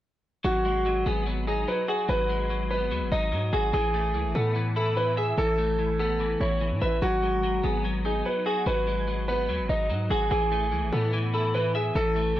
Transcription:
0.44 G#1 F#3 F#4
0.65 G#3
0.86 F#3
1.06 G#1 B3 G#4
1.27 F#3
1.47 D#4 G#4
1.68 F#3 B4
1.88 F#4 G#4
2.09 G#1 F#3 B4
2.29 G#3
2.50 F#3
2.71 B3 B4
2.91 D#2 F#3
3.01 G#1
3.12 G#1 D#4 D#5
3.32 G#2 F#3
3.53 G#1 F#4 G#4
3.73 A1 E3 G#4
3.94 A3
4.14 C#2 E3
4.25 A1
4.35 A2 B3 A4
4.56 E3
4.76 E4 A4
4.97 E3 B4
5.17 G#4 E5
5.38 A1 E3 A4
5.58 A3
5.79 E3
5.99 B3 A4
6.20 E3
6.41 A1 E4 C#5
6.61 E3
6.71 A2
6.82 A1 B4 E5
7.02 G#1 F#3 F#4
7.23 G#3
7.43 F#3
7.63 G#1 B3 G#4
7.84 F#3
8.05 D#4 G#4
8.25 F#3 B4
8.46 F#4 G#4
8.66 G#1 F#3 B4
8.87 G#3
9.08 F#3
9.28 B3 B4
9.49 D#2 F#3
9.59 G#1
9.69 G#1 D#4 D#5
9.90 G#2 F#3
10.10 G#1 F#4 G#4
10.31 A1 E3 G#4
10.52 A3
10.72 C#2 E3
10.82 A1
10.93 A2 B3 A4
11.13 E3
11.34 E4 A4
11.54 E3 B4
11.75 G#4 E5
11.95 A1 E3 A4
12.16 A3
12.36 E3

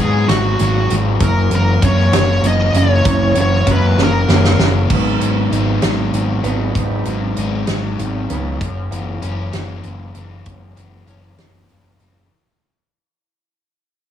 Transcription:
Already playing: G#2 D#3 F#3 B3
0.00 G#4
0.27 G#1 G#2 D#3 F#4, snare, closed hi-hat
0.59 G#1 G#2 D#3 F#3, closed hi-hat
0.90 G#1 G#2 D#3, closed hi-hat
1.20 F#1 F#2 F#3 C#4 E4 A#4, kick, closed hi-hat
1.50 F#1 E3, closed hi-hat
1.54 F#3 C#4 A#4
1.82 F#2 F#3 A#3 C#4 C#5, kick, closed hi-hat
2.11 F#1 C#3 F#3 C#4, snare, closed hi-hat
2.17 C#5
2.41 F#1 E3 F#3, closed hi-hat
2.46 C#4 D#5
2.72 F#1 C#3 F#3 C#4, closed hi-hat
2.78 C#5
3.05 F#1 F#2 F#3 C#4 E4, kick, closed hi-hat
3.34 F#1 E3 F#3 C#4, closed hi-hat
3.41 C#5
3.66 F#2 F#3 A#3 C#4, kick, closed hi-hat
3.72 B4
3.97 F#1 C#3 F#3 C#4, snare
4.03 A#4
4.27 F#1 E3 F#3 C#4, snare
4.44 snare
4.57 F#1 C#3 F#3 C#4, snare
4.89 G#1 G#2 D#3 F#3, kick, crash
4.93 B3 D#4 B4
5.20 G#1 F#3, closed hi-hat
5.51 G#1 D#4, closed hi-hat
5.82 G#1 F#3, snare, closed hi-hat
6.12 G#1 D#3, closed hi-hat
6.43 G#1 D#3 F#3 B3 D#4 B4, closed hi-hat
6.48 G#2
6.75 G#1 G#2 D#3 F#3 B3 D#4 B4, kick, closed hi-hat
7.05 G#1 F#3, closed hi-hat
7.36 G#1 D#4, closed hi-hat
7.67 G#1 F#3, snare, closed hi-hat
7.98 G#1 D#3, closed hi-hat
8.29 C#2 F#3 B3 D#4 B4, closed hi-hat
8.33 G#2 D#3
8.61 F#1 F#2, kick, closed hi-hat
8.91 F#1 E3, closed hi-hat
9.22 F#1 C#4, closed hi-hat
9.53 F#1 E3, snare, closed hi-hat
9.83 F#1 C#3, closed hi-hat
10.15 F#1 E3, closed hi-hat
10.46 F#1 F#2, kick, closed hi-hat
10.76 F#1 E3, closed hi-hat
11.07 F#1 C#4, closed hi-hat
11.38 F#1 E3, snare, closed hi-hat
11.69 F#1 C#3, closed hi-hat
12.00 F#1 E3, closed hi-hat

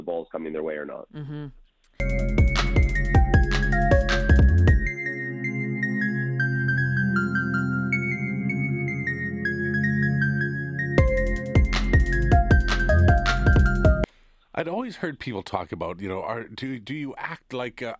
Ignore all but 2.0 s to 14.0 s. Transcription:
Already playing: F1 C#3 G#3 F4 C#5
2.00 C7, closed hi-hat
2.10 closed hi-hat
2.19 closed hi-hat
2.29 closed hi-hat
2.38 F1 C#7, kick, closed hi-hat
2.48 closed hi-hat
2.57 clap, closed hi-hat
2.67 closed hi-hat
2.76 F1 C7, kick, closed hi-hat
2.83 closed hi-hat
2.89 closed hi-hat
2.95 A#6, closed hi-hat
3.05 closed hi-hat
3.15 F1 G5, kick, closed hi-hat
3.34 F1 G#6, kick, closed hi-hat
3.43 closed hi-hat
3.53 clap, closed hi-hat
3.62 G#6, closed hi-hat
3.72 F5 A#6, closed hi-hat
3.81 closed hi-hat
3.91 F1 C#5 G#6, kick, closed hi-hat, open hi-hat
4.01 closed hi-hat
4.10 G6, clap, closed hi-hat
4.20 closed hi-hat
4.29 C2 G#6, kick, closed hi-hat
4.36 kick, closed hi-hat
4.42 closed hi-hat
4.48 F2, closed hi-hat
4.58 closed hi-hat
4.67 F1 A#6, kick, closed hi-hat
4.86 C3 G#3 F4 C7
5.06 A#6
5.44 C7
5.82 A#6
6.01 G#6
6.39 F2 C3 G3 G6
6.68 G6
6.78 G#6
6.97 G6
7.16 F6
7.35 G6
7.54 F6
7.92 C#3 G#3 C#7
8.11 C7
8.49 C#7
8.88 C7
9.07 A#6
9.45 G#6
9.74 G#6
9.83 A#6
10.02 G#6
10.21 G6
10.41 G#6
10.79 A#6
10.98 F1 C3 F4 C5 C7, kick, closed hi-hat
11.08 closed hi-hat
11.17 A#6, closed hi-hat
11.27 closed hi-hat
11.36 closed hi-hat
11.46 closed hi-hat
11.55 F1 C7, kick, closed hi-hat
11.65 closed hi-hat
11.74 clap, closed hi-hat
11.84 closed hi-hat
11.94 F1 A#6, kick, closed hi-hat
12.00 closed hi-hat
12.06 closed hi-hat
12.13 G#1 G#6, closed hi-hat
12.22 closed hi-hat
12.32 F1 F5, kick, closed hi-hat
12.51 F1 G3 G6, kick, closed hi-hat
12.61 closed hi-hat
12.70 clap, closed hi-hat
12.80 G6, closed hi-hat
12.89 F2 D#5 G#6, closed hi-hat
12.99 closed hi-hat
13.08 F1 F5 G6, kick, closed hi-hat
13.18 closed hi-hat
13.27 F6, clap, closed hi-hat
13.37 G#1, closed hi-hat
13.46 F1 G6, kick, closed hi-hat
13.53 kick, closed hi-hat
13.59 closed hi-hat
13.66 F6, closed hi-hat
13.75 closed hi-hat
13.85 G#1 D#5, kick, closed hi-hat

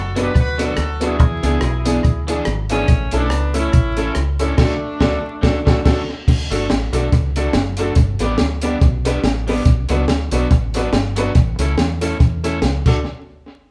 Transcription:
Already playing: F#1 F#4 A4
0.15 F#3 B3 D4 F#4 B4, closed hi-hat
0.21 G4 B4
0.35 D2 F#4 B4, kick, closed hi-hat
0.58 F#3 B3 D4 F#4 B4, closed hi-hat
0.62 F#4 A4
0.77 D2, cross-stick, closed hi-hat
1.01 F#3 B3 D4 F#4 B4, closed hi-hat
1.06 E4 G#4
1.20 E2, kick, closed hi-hat
1.43 C#2 E3 B3 D4 E4 G#4, closed hi-hat
1.61 B1, cross-stick, closed hi-hat
1.85 E3 B3 D4 E4 G#4, closed hi-hat
2.05 D2, kick, closed hi-hat
2.27 E3 B3 D4 E4 G#4, closed hi-hat
2.45 G#1, cross-stick, closed hi-hat
2.69 E3 A3 B3 C#4 D4 E4 G#4, closed hi-hat
2.88 A1, kick, closed hi-hat
3.11 B1 A3 B3 C#4 D4 E4 A4, closed hi-hat
3.30 C#2, cross-stick, closed hi-hat
3.54 A3 C#4 E4 A4, closed hi-hat
3.73 A1, kick, closed hi-hat
3.97 A3 C#4 E4 A4, closed hi-hat
4.15 C#2, cross-stick, closed hi-hat
4.39 A3 C#4 D4 E4 A4, closed hi-hat
4.58 D2 A3 D4 F#4 A4, kick, snare, crash
5.01 D2 A3 D4 F#4 A4, kick, snare
5.41 D2 A3 D4 F#4 A4, kick, snare
5.66 D2 A3 D4 F#4 A4, kick, snare
5.84 D2 A3 D4 F#4 A4, kick, snare, crash
6.28 D2, kick, crash
6.51 G1 A3 D4 F#4 A4, closed hi-hat
6.70 A1, snare, closed hi-hat
6.93 B1 A3 D4 F#4 A4, closed hi-hat
7.12 C#2, kick, closed hi-hat
7.36 A3 D4 F#4 A4, closed hi-hat
7.53 F#1, snare, closed hi-hat
7.77 A3 D4 F#4 A4, closed hi-hat
7.95 G1, kick, closed hi-hat
8.19 A1 G3 B3 D4 G4 B4, closed hi-hat
8.38 D2, snare, closed hi-hat
8.62 G3 B3 D4 G4 B4, closed hi-hat
8.81 B1, kick, closed hi-hat
9.05 G3 B3 D4 G4 B4, closed hi-hat
9.23 A1, snare, closed hi-hat
9.47 G3 B3 D4 G4 B4, open hi-hat
9.65 B1, kick, closed hi-hat
9.89 C#2 F#3 B3 D4 F#4 B4, closed hi-hat
10.08 D2, snare, closed hi-hat
10.31 B1 F#3 B3 D4 F#4 B4, closed hi-hat
10.51 A1, kick, closed hi-hat
10.74 F#3 B3 D4 F#4 B4, closed hi-hat
10.93 G1, snare, closed hi-hat
11.16 F#3 B3 D4 F#4 B4, closed hi-hat
11.35 A1, kick, closed hi-hat
11.59 C#2 A3 C#4 E4 A4, closed hi-hat
11.77 E2, snare, closed hi-hat
12.01 A3 C#4 E4 A4, closed hi-hat
12.20 E2, kick, closed hi-hat
12.44 A3 C#4 E4 A4, closed hi-hat
12.62 C#2, snare, closed hi-hat
12.86 D2 A3 D4 F#4 A4, kick, crash

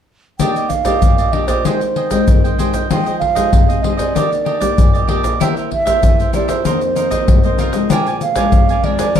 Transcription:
0.39 D#3 A#3 D4 G4 D5 D#5 G5, pandeiro, shaker, surdo
0.56 G4 D5 D#5, pandeiro, shaker
0.69 F5, muted cavaquinho stroke, pandeiro, shaker, surdo
0.85 A#3 G4 D5 D#5, pandeiro, shaker, surdo
1.02 A#2, pandeiro, shaker, surdo
1.18 G4 D5 D#5, pandeiro, shaker
1.33 A#3 D4 G4 D5 D#5, pandeiro
1.48 G4 C5 D5 D#5, pandeiro, shaker, surdo
1.65 D#3 G#3 C4 G4 G#4 C5 D#5 G5, pandeiro, shaker, surdo
1.81 muted cavaquinho stroke, pandeiro, shaker
1.96 G#4 C5 D#5 G5, pandeiro
2.11 G#3 C4 G4 C5 D#5 G5, pandeiro, shaker, surdo
2.28 D#3, pandeiro, shaker, surdo
2.44 C5 D#5 G5, pandeiro, shaker
2.58 G#3 C4 G4 G#4 C5 D#5 G5, pandeiro, shaker
2.74 C5 D#5 G5, pandeiro, shaker, surdo
2.90 F3 G#3 D#4 F4 G4 G#4 C5 D#5 G5, pandeiro, shaker, surdo
3.06 G#4 C5 D#5, pandeiro, shaker
3.19 F5, muted cavaquinho stroke, pandeiro, surdo
3.35 G#3 D#4 G4 G#4 C5 D#5, pandeiro, shaker, surdo
3.53 C3, pandeiro, shaker, surdo
3.69 G#4 C5 D#5, pandeiro, shaker
3.82 G#3 D#4 F4 G4 G#4 C5 D#5, pandeiro
3.96 G#4 C5 D5 D#5, pandeiro, shaker, surdo
4.15 D#3 A#3 D4 G4 D5 D#5, pandeiro, shaker, surdo
4.31 muted cavaquinho stroke, pandeiro, shaker
4.45 D4 G4 D5 D#5, pandeiro
4.60 A#3 D4 G4 D5, pandeiro, shaker, surdo
4.78 A#2, pandeiro, shaker, surdo
4.93 G4 D5 D#5, pandeiro, shaker
5.08 A#3 D4 G4 D5 D#5, pandeiro
5.23 G4 D5 D#5, pandeiro, shaker, surdo
5.40 E3 A#3 C4 E4 G4 A#4 C5 E5 G5, pandeiro, shaker, surdo
5.56 A#4 C5 E5, pandeiro, shaker
5.71 E5, muted cavaquinho stroke, pandeiro, surdo
5.85 A#3 C4 G4 A#4 C5 E5, pandeiro, shaker, surdo
6.03 E3, pandeiro, shaker, surdo
6.19 A#4 C5 E5, pandeiro, shaker
6.33 A#3 C4 E4 G4 A#4 C5 D5 E5, pandeiro, shaker
6.48 A#4 C5 E5, pandeiro, shaker, surdo
6.65 F2 D#3 A#3 C4 F4 A#4 C5 D#5, pandeiro, shaker, surdo
6.81 muted cavaquinho stroke, pandeiro, shaker
6.95 F4 A#4 C5 D#5, pandeiro, shaker
7.11 D#3 A#3 C4 A#4 C5 D#5, pandeiro, shaker, surdo
7.28 C3, pandeiro, shaker, surdo
7.43 D#3 A#3 C4 A#4 C5 D#5, pandeiro, shaker
7.58 F4 A#4 C5 D#5, pandeiro, shaker
7.73 F3 G#3 D4 A#4 C5 D#5, pandeiro, shaker, surdo
7.90 A#2 D4 A#4 D5 G5 G#5, pandeiro, shaker, surdo
8.06 A#4 D5 G#5, pandeiro, shaker
8.21 F5, muted cavaquinho stroke, pandeiro, shaker
8.36 F3 G#3 D4 A#4 D5 G#5, pandeiro, shaker, surdo
8.52 F2, pandeiro, shaker, surdo
8.69 A#4 D5 G#5, pandeiro, shaker
8.83 F3 G#3 D4 A#4 D5 G#5, pandeiro
8.99 A#4 D5 G#5, pandeiro, shaker, surdo
9.15 A#2 F3 G#3 D4 A#4, pandeiro, shaker, surdo

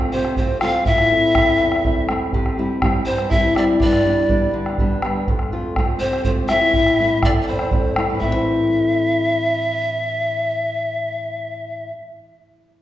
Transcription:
Already playing: A3 C4 D4 F4
0.12 C3 C4 C5
0.25 bombo rim
0.37 A3 C4 F4 C5, bombo low
0.61 A3 C4 F4 F5, bombo rim
0.86 A2 E4 E5, bombo low
0.98 bombo rim
1.11 A3 C4 E4
1.22 bombo rim
1.34 A3 C4 E4, bombo rim, bombo low
1.47 bombo rim
1.60 E2
1.72 bombo rim
1.84 A3 C4 E4, bombo low
2.09 A3 C4 E4, bombo rim
2.33 C3, bombo low
2.46 bombo rim
2.58 G3 C4 E4
2.82 G3 C4 E4, bombo rim, bombo low
2.95 bombo rim
3.06 G2 C4 C5
3.18 bombo rim
3.30 G3 C4 E4 E5, bombo low
3.55 G3 C4 D4 E4 D5, bombo rim
3.80 G2 D4 D5, bombo low
3.93 bombo rim
4.04 G3 B3 D4
4.29 G3 B3 D4, bombo low
4.42 bombo rim
4.54 D3
4.66 bombo rim
4.78 G3 B3 D4, bombo low
5.02 G3 B3 D4, bombo rim
5.27 F2, bombo low
5.39 bombo rim
5.52 A3 C4 F4
5.76 A3 C4 F4, bombo rim, bombo low
5.89 bombo rim
5.99 C3 C4 C5
6.13 bombo rim
6.23 A3 C4 F4 C5, bombo low
6.49 A3 C4 E4 F4 E5, bombo rim
6.74 A2, bombo rim, bombo low
6.86 bombo rim
7.00 A3 C4 E4
7.23 A3 C4 D4 E4 D5, bombo rim, bombo low
7.41 D4 D5
7.47 E2 C4 C5, bombo rim
7.59 bombo rim
7.71 A3 C4 E4, bombo low
7.96 A3 C4 E4, bombo rim
8.10 A2
8.15 E3
8.20 A3 E4 E5, bombo low
8.25 C4
8.30 E4
8.35 C5

